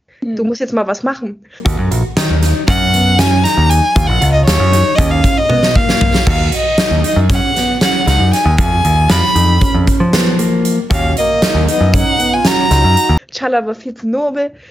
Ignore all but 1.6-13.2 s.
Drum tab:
CC |------------------|------------------|x-----------------|------------------|
HH |x-x-x-x-x-x-x-x-x-|x-x-x-x-x-x-------|--x-x-x-x-x-x-x-x-|x-x-x-x-x-x-x-x-x-|
SD |----o-o-----o-o---|----o-o------o-o-o|----o---o-o-o-o-o-|----o-------o-----|
T1 |------------------|------------o-----|------------------|------------------|
FT |------------------|----------------o-|------------------|------------------|
BD |o-------o---------|o-------o-o---o---|o-------o---------|o-------o-o-------|

CC |------------------|
HH |x-x-x-x-x-x-x-x-x-|
SD |----o-------o-o---|
T1 |------------------|
FT |------------------|
BD |o-------o---------|